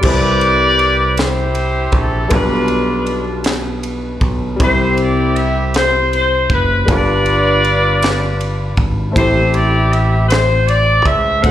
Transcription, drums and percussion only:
0.02 kick, crash
0.41 ride
0.79 ride
1.17 snare, ride
1.55 ride
1.92 kick, ride
2.30 kick, ride
2.68 ride
3.06 ride
3.44 snare, ride
3.83 ride
4.21 kick, ride
4.60 kick, ride
4.97 ride
5.36 ride
5.74 snare, ride
6.13 ride
6.50 kick, ride
6.88 kick, ride
7.26 ride
7.65 ride
8.02 snare, ride
8.41 ride
8.77 kick, ride
9.16 kick, ride
9.54 ride
9.93 ride
10.30 snare, ride
10.68 ride
11.05 kick, ride
11.44 kick, ride

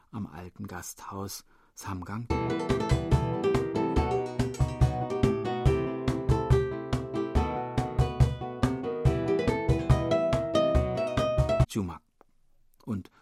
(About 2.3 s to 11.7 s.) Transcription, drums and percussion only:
2.70 cajon slap
2.91 cajon bass
3.12 cajon bass
3.55 cajon slap
3.97 cajon bass, cajon slap
4.39 cajon slap
4.60 cajon bass
4.81 cajon bass
5.23 cajon slap
5.45 cajon slap
5.66 cajon bass
6.08 cajon slap
6.29 cajon bass
6.50 cajon bass
6.93 cajon slap
7.14 cajon slap
7.35 cajon bass, cajon slap
7.78 cajon slap
7.99 cajon bass
8.20 cajon bass
8.63 cajon slap
9.05 cajon bass
9.27 cajon slap
9.48 cajon slap
9.69 cajon bass
9.90 cajon bass
10.33 cajon slap
10.54 cajon slap
10.75 cajon bass, cajon slap
10.96 cajon slap
11.17 cajon slap
11.38 cajon bass
11.60 cajon bass

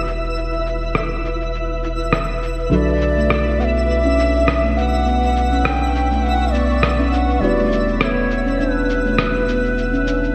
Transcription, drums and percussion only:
0.07 shaker
0.24 shaker
0.37 shaker
0.53 shaker
0.66 shaker
0.82 shaker
0.95 cross-stick, shaker
1.25 shaker
1.41 shaker
1.55 shaker
1.84 shaker
2.00 shaker
2.13 cross-stick, shaker
2.43 shaker
2.59 shaker
2.72 shaker
2.88 shaker
3.01 shaker
3.18 shaker
3.30 cross-stick, shaker
3.61 shaker
3.77 shaker
3.90 shaker
4.20 shaker
4.36 shaker
4.48 cross-stick, shaker
4.78 shaker
4.94 shaker
5.07 shaker
5.24 shaker
5.36 shaker
5.53 shaker
5.65 cross-stick, shaker
5.95 shaker
6.12 shaker
6.25 shaker
6.55 shaker
6.71 shaker
6.83 cross-stick, shaker
7.14 shaker
7.30 shaker
7.43 shaker
7.59 shaker
7.72 shaker
7.89 shaker
8.01 cross-stick, shaker
8.31 shaker
8.47 shaker
8.61 shaker
8.90 shaker
9.06 shaker
9.18 cross-stick, shaker
9.49 shaker
9.65 shaker
9.78 shaker
9.94 shaker
10.07 shaker
10.24 shaker

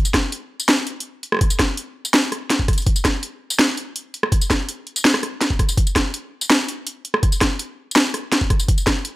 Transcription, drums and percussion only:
0.05 tambourine
0.14 kick, cross-stick, snare, closed hi-hat
0.32 closed hi-hat
0.60 tambourine
0.69 snare, closed hi-hat
0.87 closed hi-hat
1.00 closed hi-hat
1.23 closed hi-hat
1.32 cross-stick
1.34 cross-stick
1.37 cross-stick
1.39 kick, cross-stick, closed hi-hat
1.50 tambourine
1.59 kick, cross-stick, snare, closed hi-hat
1.77 closed hi-hat
2.05 tambourine
2.14 snare, closed hi-hat
2.32 cross-stick, closed hi-hat
2.50 snare, closed hi-hat
2.59 kick
2.68 kick, cross-stick, closed hi-hat
2.73 closed hi-hat
2.78 closed hi-hat, tambourine
2.82 closed hi-hat
2.87 kick, closed hi-hat
2.96 tambourine
3.05 kick, cross-stick, snare, closed hi-hat
3.23 closed hi-hat
3.50 tambourine
3.59 snare, closed hi-hat
3.77 closed hi-hat
3.96 closed hi-hat
4.14 closed hi-hat
4.23 cross-stick
4.32 kick, closed hi-hat
4.41 tambourine
4.50 kick, cross-stick, snare, closed hi-hat
4.69 closed hi-hat
4.87 closed hi-hat
4.96 tambourine
5.05 snare, closed hi-hat
5.14 cross-stick
5.23 cross-stick, closed hi-hat
5.41 snare, closed hi-hat
5.50 kick
5.59 kick, cross-stick, closed hi-hat
5.69 tambourine
5.77 kick, closed hi-hat
5.87 tambourine
5.96 kick, cross-stick, snare, closed hi-hat
6.14 closed hi-hat
6.41 tambourine
6.50 snare, closed hi-hat
6.68 closed hi-hat
6.87 closed hi-hat
7.05 closed hi-hat
7.14 cross-stick
7.23 kick, closed hi-hat
7.32 tambourine
7.41 kick, cross-stick, snare, closed hi-hat
7.59 closed hi-hat
7.91 tambourine
7.96 snare, closed hi-hat
8.14 cross-stick, closed hi-hat
8.32 snare, closed hi-hat
8.41 kick
8.50 kick, cross-stick, closed hi-hat
8.60 tambourine
8.68 kick, closed hi-hat
8.78 tambourine
8.87 kick, cross-stick, snare, closed hi-hat
9.05 closed hi-hat

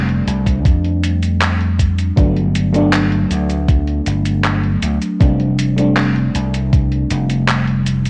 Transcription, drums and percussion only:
0.09 closed hi-hat
0.28 closed hi-hat, cabasa
0.46 kick, closed hi-hat, cabasa
0.65 kick, closed hi-hat, cabasa
0.85 closed hi-hat
1.03 closed hi-hat, cabasa
1.22 closed hi-hat, cabasa
1.41 clap, closed hi-hat, cabasa
1.60 closed hi-hat
1.79 kick, closed hi-hat, cabasa
1.98 closed hi-hat, cabasa
2.17 kick, closed hi-hat, cabasa
2.36 closed hi-hat
2.55 closed hi-hat, cabasa
2.74 closed hi-hat, cabasa
2.93 clap, closed hi-hat, cabasa
3.12 closed hi-hat
3.31 closed hi-hat, cabasa
3.50 closed hi-hat, cabasa
3.69 kick, closed hi-hat, cabasa
3.88 closed hi-hat
4.07 closed hi-hat, cabasa
4.26 closed hi-hat, cabasa
4.45 clap, closed hi-hat, cabasa
4.64 closed hi-hat
4.83 closed hi-hat, cabasa
5.02 closed hi-hat, cabasa
5.21 kick, closed hi-hat, cabasa
5.40 closed hi-hat
5.59 closed hi-hat, cabasa
5.78 closed hi-hat, cabasa
5.97 clap, closed hi-hat, cabasa
6.16 closed hi-hat
6.35 closed hi-hat, cabasa
6.54 closed hi-hat, cabasa
6.73 kick, closed hi-hat, cabasa
6.92 closed hi-hat
7.10 closed hi-hat, cabasa
7.30 closed hi-hat, cabasa
7.49 clap, closed hi-hat, cabasa
7.68 closed hi-hat
7.87 closed hi-hat, cabasa
8.06 closed hi-hat, cabasa

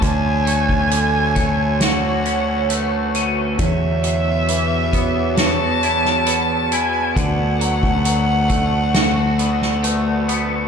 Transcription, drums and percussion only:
0.02 kick, closed hi-hat
0.47 closed hi-hat
0.69 kick
0.91 closed hi-hat
1.36 kick, closed hi-hat
1.81 snare, closed hi-hat
2.26 closed hi-hat
2.70 closed hi-hat
3.15 closed hi-hat
3.59 kick, closed hi-hat
4.04 closed hi-hat
4.49 closed hi-hat
4.93 kick, closed hi-hat
5.37 snare, closed hi-hat
5.83 closed hi-hat
6.05 snare
6.27 closed hi-hat
6.72 closed hi-hat
7.17 kick, closed hi-hat
7.61 closed hi-hat
7.83 kick
8.05 closed hi-hat
8.50 kick, closed hi-hat
8.94 snare, closed hi-hat
9.39 closed hi-hat
9.62 snare
9.84 closed hi-hat
10.29 closed hi-hat

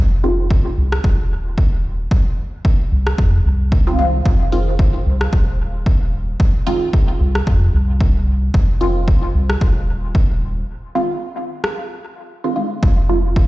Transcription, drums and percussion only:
0.51 kick
0.92 cross-stick
1.04 kick
1.58 kick
2.11 kick
2.65 kick
3.07 cross-stick
3.18 kick
3.72 kick
4.26 kick
4.79 kick
5.21 cross-stick
5.33 kick
5.86 kick
6.40 kick
6.93 kick
7.35 cross-stick
7.47 kick
8.01 kick
8.54 kick
9.08 kick
9.50 cross-stick
9.61 kick
10.15 kick
11.64 cross-stick
12.83 kick
13.36 kick

